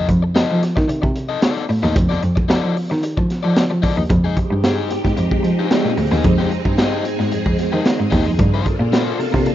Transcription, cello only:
0.09 F2
0.36 F3
0.51 F3
0.77 D#3
0.89 C3
1.03 C3
1.70 A2
1.83 D#2
1.96 F2
2.23 F2
2.50 F3
2.64 F3
2.91 D#3
3.18 F3
3.44 F3
3.71 F3
3.97 D#2
4.10 F2
4.51 G2
4.91 G#2
5.05 G#2
5.17 F2
5.43 F3
5.85 A#2
5.98 D2
6.12 D#2
6.25 F2
6.66 G2
7.05 G#2
7.19 G#2
7.32 F2
7.46 F2
7.73 D#3
8.00 G#2
8.13 D#2
8.27 F2
8.40 G2
8.80 A#2
9.19 C3
9.35 C3
9.46 A#2

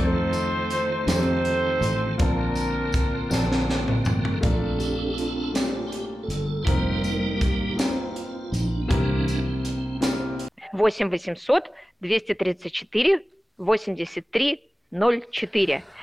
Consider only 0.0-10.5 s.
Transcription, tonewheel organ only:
Already playing: D#3 A3 C4 F4
2.18 D3 A#3 C4 A#4
4.44 C4 D4 A4
4.78 G4
5.14 F4
5.87 G4
6.23 A4
6.63 G3 A#3 D#4 C5
6.98 A#4
7.37 G4
7.74 F4
8.13 F4
8.52 D#4
8.67 D4
8.81 B3
8.88 E3 A#3 C4 D4

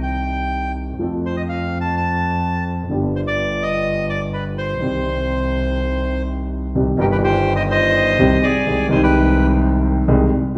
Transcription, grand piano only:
Already playing: C2 C3 D#3 G3 C4 G4
0.99 F2 F3 A3 C4 A4
2.89 G1 G2 D3 G3 B3
2.93 G4
4.79 C2 C3 D#3 G3 C4 G4
6.75 C2 C3 D#3 G3 C4 G4
6.97 G1 G2 D#3 G3 C4 G4
8.19 C2 C3 D#3 G3 C4 G4
8.66 C2 C3 D#3 G#3 C4 G#4
8.88 C2 C3 D#3 G#3 C4
8.92 D#4
10.08 C2 C3 D#3 G#3 C4 G#4

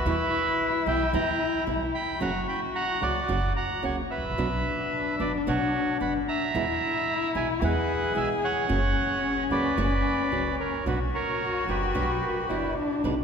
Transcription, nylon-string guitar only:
0.06 B2 E3 G3 B3 E4
0.86 B2 E3 G3 B3 E4
1.13 B2 E3 G3 B3 E4
1.67 B2 E3 G3 B3 E4
2.20 C#3 F#3 A#3 C#4 F#4
3.01 C#3 F#3 A#3 C#4 F#4
3.28 C#3 F#3 A#3 C#4 F#4
3.83 C#3 F#3 A#3 C#4 F#4
4.38 B2 F#3 B3 D4 F#4
5.20 B2 F#3 B3 D4 F#4
5.47 B2 F#3 B3 D4 F#4
6.00 B2 F#3 B3 D4 F#4
6.55 B2 E3 G#3 B3 E4
7.35 B2 E3 G#3 B3 E4
7.61 B2 E3 G#3 B3 E4
8.15 B2 E3 G#3 B3 E4
8.69 C#3 F#3 A#3 C#4 F#4
9.50 C#3 F#3 A#3 C#4 F#4
9.77 C#3 F#3 A#3 C#4 F#4
10.32 C#3 F#3 A#3 C#4 F#4
10.86 B2 F#3 B3 D4 F#4
11.68 B2 F#3 B3 D4 F#4
11.94 B2 F#3 B3 D4 F#4
12.50 B2 F#3 B3 D4 F#4
13.04 B2 C#3 F#3 B3 D#4 B4

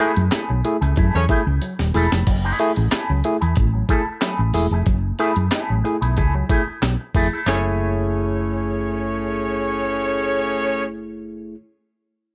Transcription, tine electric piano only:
0.00 A3 E4 G#4
0.33 E4 G#4
0.50 F#3
0.65 A3 E4 G#4
0.97 E4 G#4
1.14 F#3
1.29 A3 E4 G#4
1.62 F#3
1.94 A3 E4 G#4
2.12 E4 G#4
2.27 F#3
2.59 A3 E4 G#4
2.77 E4 G#4
2.92 E4 G#4
3.09 F#3
3.25 A3 E4 G#4
3.58 E4 G#4
3.75 F#3
3.90 A3 E4 G#4
4.22 F#3
4.54 A3 E4 G#4
4.72 E4 G#4
4.87 F#3
5.19 A3 E4 G#4
5.37 E4 G#4
5.53 E4 G#4
5.70 F#3
5.84 A3 E4 G#4
6.17 E4 G#4
6.35 F#3
6.50 A3 E4 G#4
6.83 F#3
7.15 A3 E4 G#4
7.33 E4 G#4
7.47 A3 E4 G#4

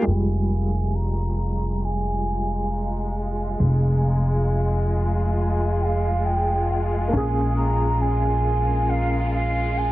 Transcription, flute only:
0.07 G#5
0.95 A#5
1.85 G#5
5.81 F5 G5
6.25 G5
6.70 G5
7.13 G#5
7.57 A#5
8.01 G#5
8.89 F5
9.34 F5
9.78 G#5

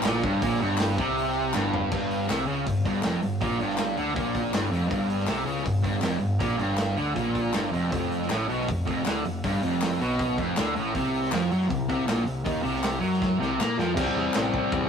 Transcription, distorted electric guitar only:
0.04 A#2
0.23 G2
0.42 A#2
0.60 G2
0.97 C3
1.53 G2
1.91 G2
2.28 C3
2.46 C#3
2.66 G2
2.85 G2
3.03 F2
3.23 G2
3.41 A#2
3.59 G2
3.96 D3
4.15 A#2
4.53 G2
4.71 F2
4.89 G2
5.26 C3
5.45 C#3
5.64 G2
5.82 G2
6.01 F2
6.20 G2
6.39 A#2
6.57 G2
6.96 D3
7.15 A#2
7.53 G2
7.72 F2
7.92 F2
8.30 A2
8.49 B2
8.68 F2
8.85 F2
9.04 D3
9.24 F2
9.44 G2
9.63 F2
10.00 B2
10.37 F2
10.57 D3
10.76 A2
10.95 C3
11.32 F3
11.52 F#3
11.69 C3
11.89 C3
12.07 A#2
12.26 C3
12.45 D#3
12.63 C3
13.00 F#3
13.39 C3
13.59 A#3
13.77 F3
13.95 C3 G3
14.00 C4

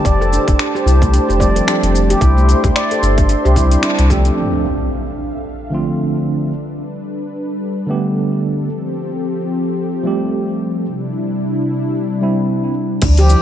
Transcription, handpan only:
0.06 D5
0.21 A4
0.33 D4
0.48 D4
0.60 D4
0.75 G4
0.86 E4
1.02 A3
1.13 D4
1.29 G4
1.40 D5
1.55 A4
1.67 D4
1.83 D4
1.94 D4
2.10 G4
2.21 E4
2.37 A3
2.49 D4
2.64 G4
2.76 D5
2.92 A4
3.02 D4
3.19 D4
3.30 D4
3.45 G4
3.57 E4
3.72 D4
3.83 D4
3.99 C4
4.11 G4
4.27 D4
13.03 D4
13.19 G4
13.30 E4

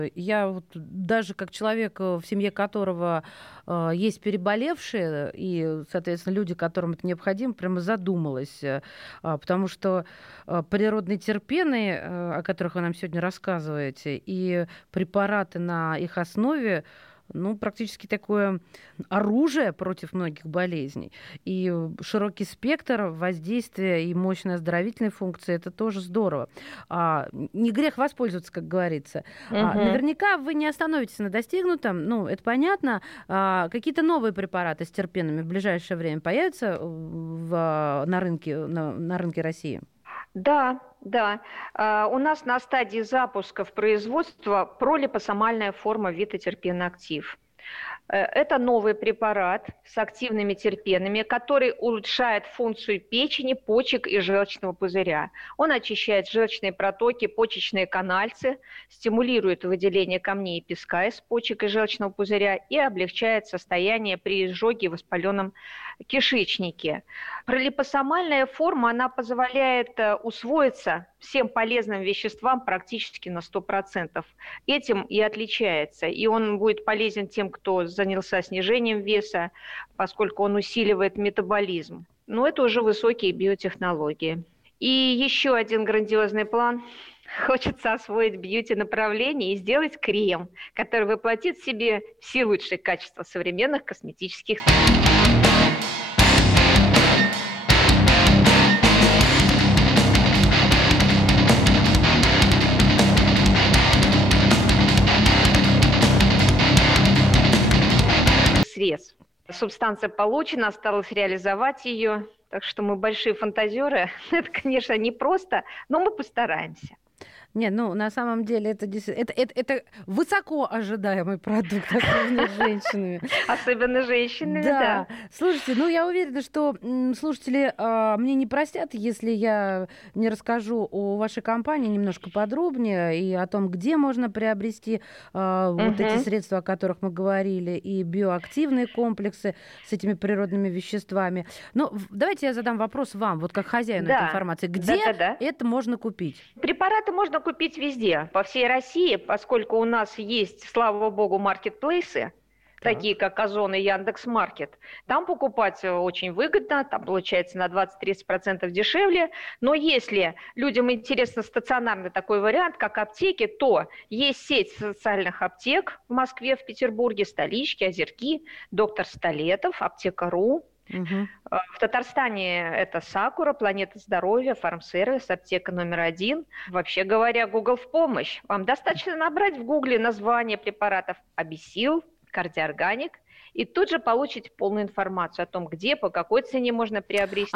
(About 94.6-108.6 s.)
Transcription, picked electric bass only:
94.69 D#1
94.88 D#1
95.06 G#1
95.26 D#1
95.44 D#1
96.20 C1
96.38 C1
96.58 F1
96.76 C1
96.94 C1
97.70 C1
97.90 C1
98.08 F1
98.28 C1
98.44 C1
98.83 G#1
99.20 C1
99.40 C1
99.58 C1
99.78 C1
99.97 C1
100.15 C1
100.35 G1
100.54 C1
100.72 C1
100.91 C1
101.10 C1
101.29 C1
101.48 D#1
101.67 C1
101.86 F1
102.04 D#1
102.24 C1
102.43 C1
102.61 C1
102.80 C1
102.99 C1
103.18 C1
103.36 G1
103.55 C1
103.74 C1
103.94 C1
104.13 C1
104.31 C1
104.51 D#1
104.70 C1
104.88 C1
105.07 C#1
105.27 C1
105.45 C1
105.64 C1
105.83 C1
106.03 C1
106.21 C1
106.40 G1
106.59 C1
106.77 C1
106.96 C1
107.16 C1
107.34 C1
107.54 D#1
107.71 C1
107.92 A#1
108.10 D#1
108.28 C1
108.47 C1

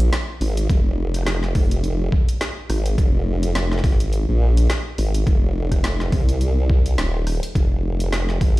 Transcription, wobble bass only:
Already playing: A#1
0.41 G#1
0.69 F1
1.55 F1
2.69 G#1
2.98 F1
3.84 G#1
4.29 A#1
4.98 G#1
5.27 F1
6.12 C2
6.98 D#1
7.55 F1
8.41 G#1

